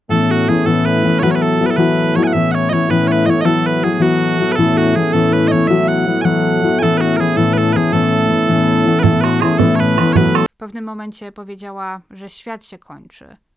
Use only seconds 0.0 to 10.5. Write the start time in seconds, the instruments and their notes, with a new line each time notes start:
0.09 steel-string acoustic guitar A2 E3 B3 C#4 E4, harmonium A2 A3, bagpipes A4
0.31 bagpipes F#4
0.48 steel-string acoustic guitar E3 B3 C#4 E4, bagpipes G#4
0.65 steel-string acoustic guitar A2 E3 B3 C#4 E4, bagpipes A4
0.86 bagpipes B4
1.04 steel-string acoustic guitar E3 B3 C#4 E4
1.19 steel-string acoustic guitar E3 F#3, bagpipes B4 C#5
1.23 steel-string acoustic guitar B3 E4 F#4
1.31 bagpipes C#5
1.35 bagpipes B4
1.42 bagpipes A4
1.61 steel-string acoustic guitar F#3 B3 E4 F#4
1.66 bagpipes B4
1.71 bagpipes A4
1.77 steel-string acoustic guitar E3 F#3 B3 E4 F#4, bagpipes B4
2.15 steel-string acoustic guitar F#3 B3 E4 F#4, bagpipes C#5
2.24 bagpipes F#5 G#5
2.33 steel-string acoustic guitar A2 E3 B3 C#4 E4, bagpipes E5
2.51 bagpipes C#5 F#5
2.70 steel-string acoustic guitar E3 B3 C#4, bagpipes C#5 D#5
2.74 steel-string acoustic guitar E4
2.89 steel-string acoustic guitar A2 E3 B3 C#4 E4, bagpipes B4
3.07 bagpipes C#5
3.12 bagpipes B4
3.26 steel-string acoustic guitar E3 B3 C#4 E4, bagpipes D#5
3.30 bagpipes C#5
3.41 steel-string acoustic guitar E3 F#3 B3 E4, bagpipes D#5
3.45 steel-string acoustic guitar F#4, bagpipes A4
3.66 bagpipes B4
3.83 steel-string acoustic guitar F#3 B3 E4 F#4, bagpipes G#4
3.94 bagpipes G#4
3.99 steel-string acoustic guitar E3 F#3 B3 E4 F#4, bagpipes F#4
4.39 steel-string acoustic guitar F#3 B3 E4 F#4
4.52 bagpipes A4 B4
4.57 steel-string acoustic guitar A2 E3 B3 C#4 E4, harmonium A2 A3
4.77 bagpipes F#4
4.95 steel-string acoustic guitar E3 B3 C#4 E4, bagpipes G#4
5.13 steel-string acoustic guitar A2 E3 B3 C#4 E4, bagpipes A4
5.33 bagpipes B4
5.48 steel-string acoustic guitar E3, bagpipes D#5
5.52 steel-string acoustic guitar B3 C#4 E4, bagpipes C#5
5.68 steel-string acoustic guitar E3 F#3 B3 E4 F#4, bagpipes E5
5.88 bagpipes F#5
6.06 steel-string acoustic guitar F#3 B3 E4 F#4
6.22 steel-string acoustic guitar E3 F#3 B3 E4 F#4, bagpipes F#5 G#5
6.63 steel-string acoustic guitar F#3 B3 E4 F#4
6.79 steel-string acoustic guitar A2 E3 B3 C#4 E4, bagpipes A4 G#5
6.98 bagpipes F#4 B4
7.17 steel-string acoustic guitar E3 B3 C#4 E4, bagpipes G#4 A#4
7.36 steel-string acoustic guitar A2 E3 B3 C#4 E4, bagpipes A4
7.54 bagpipes B4
7.58 bagpipes A4
7.73 steel-string acoustic guitar E3 B3 C#4 E4, bagpipes G#4 B4
7.92 steel-string acoustic guitar A2 E3 B3 C#4 E4, bagpipes A4
8.29 steel-string acoustic guitar E3 B3 C#4 E4
8.48 steel-string acoustic guitar A2 E3 B3 C#4 E4
8.86 steel-string acoustic guitar E3 B3 C#4 E4
9.00 harmonium A2 A3, bagpipes A4 B4
9.04 steel-string acoustic guitar A2 E3 B3 C#4 E4, bodhran
9.14 bodhran
9.21 bagpipes F#4 B4, bodhran
9.41 steel-string acoustic guitar E3 B3 C#4 E4, bagpipes G#4, bodhran
9.58 steel-string acoustic guitar A2 E3 B3 C#4 E4, bagpipes A4, bodhran
9.75 bagpipes C#5
9.80 bagpipes B4, bodhran
9.98 steel-string acoustic guitar E3 B3 C#4 E4, bodhran
10.13 steel-string acoustic guitar E3 F#3 B3, bagpipes B4 C#5, bodhran
10.17 steel-string acoustic guitar E4 F#4
10.26 bodhran
10.35 bagpipes A4, bodhran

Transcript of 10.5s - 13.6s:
pewnym momencie powiedziała, że świat się kończy,